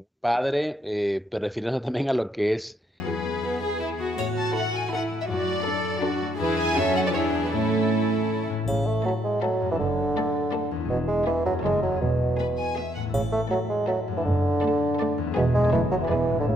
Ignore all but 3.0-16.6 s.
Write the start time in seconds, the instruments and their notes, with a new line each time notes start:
3.05 harp E2, viola section E3, cello section G#4, violin section B4
3.24 harp B3
3.43 violin section B3, harp E4
3.62 harp G#4, violin section G#4
3.80 harp E4, violin section E4
3.99 harp B3, violin section F#4
4.17 harp A2, viola section A3, cello section F#4, violin section C#5, triangle
4.36 harp A3, violin section A5
4.55 harp E4, violin section E4 A4 F#5
4.74 harp A4, violin section G#5
4.92 harp E4, cello section E4, violin section E4 A4 F#5
5.11 harp A3
5.21 violin section E5
5.29 harp F#2, viola section F#3, cello section F#4, violin section D5
5.48 harp A3
5.66 harp D4, violin section D4 A4, cello section A4
5.85 harp A4
6.03 violin section D4 A4, harp D4, cello section F#4
6.22 harp A3
6.40 harp E2, viola section E3, violin section E4 G#4 B4, cello section G#4
6.58 harp E4 G#4, violin section G#5
6.77 harp F#2, viola section F#3, violin section C#4 A4 E5, cello section C#4
6.95 harp C#4 A4, violin section F#5
7.06 violin section D5
7.14 harp E2, viola section E3, violin section D4 G#4 C#5, cello section E4
7.33 harp D4 G#4
7.44 violin section B4
7.52 harp A2, viola section A3, violin section C#4 E4 A4, cello section E4
7.72 harp A3
7.91 harp C#4
8.11 harp A4
8.30 harp C#4
8.49 harp A2 A3
8.54 harp A3
8.59 harp E4
8.63 harp A4
8.67 double bass section A1, cello section A2, bassoon C#3, triangle
8.86 bassoon A3
9.04 bassoon F#3, viola section A3, violin section A4 E5
9.24 bassoon G#3
9.42 bassoon F#3, viola section A3, violin section A4 E5
9.61 harp F#2
9.66 harp A3
9.70 bassoon E3, harp D4
9.75 harp A4
9.79 double bass section F#1, cello section F#2, bassoon D3
10.16 viola section A3, violin section A4 D5
10.52 viola section A3, violin section A4 D5
10.71 harp E2
10.76 harp B3
10.80 harp E4
10.85 harp G#4
10.89 double bass section E1, cello section E2, bassoon B2
11.08 bassoon G#3
11.26 bassoon E3, viola section B3, violin section G#4 E5
11.45 harp F#2, bassoon F#3
11.50 harp A3
11.54 harp C#4
11.59 harp A4
11.63 double bass section F#1, cello section F#2, bassoon G#3, viola section A3, violin section A4 C#5
11.82 harp E2, bassoon F#3
11.87 harp B3
11.92 harp E4
11.96 harp G#4
12.01 double bass section E1, cello section E2, bassoon B2
12.38 viola section B3, violin section G#4 B4
12.58 violin section G#5
12.76 viola section B3, violin section G#4 E5
12.95 harp A2, violin section F#5
13.00 harp A3
13.05 harp E4
13.09 harp A4
13.14 double bass section A1, cello section A2, bassoon C#3, triangle
13.32 bassoon A3
13.51 bassoon F#3, viola section A3, violin section A4 E5
13.69 bassoon G#3
13.88 bassoon F#3, viola section A3, violin section A4 E5
14.08 harp F#2
14.12 harp A3
14.17 bassoon E3, harp D4
14.21 bassoon D3, harp A4
14.26 double bass section F#1, cello section F#2
14.62 viola section A3, violin section A4 D5
14.99 viola section A3, violin section A4 D5
15.18 harp E2
15.23 harp B3
15.27 harp E4
15.31 harp G#4
15.36 double bass section E1, cello section E2, bassoon B2, viola section B3, violin section G#4 E5
15.54 harp F#2, bassoon G#3
15.59 harp A3
15.63 harp C#4
15.68 harp A4
15.72 double bass section F#1, cello section F#2, bassoon E3, viola section A3, violin section A4 C#5
15.91 harp E2, bassoon F#3
15.96 harp G#3
16.00 bassoon E3, harp D4
16.05 harp B4
16.10 double bass section E1, cello section E2, bassoon E3, viola section B3, violin section G#4 D5
16.30 harp A2
16.34 harp A3
16.39 bassoon D3, harp C#4
16.43 harp A4
16.47 double bass section A1, cello section A2, bassoon C#3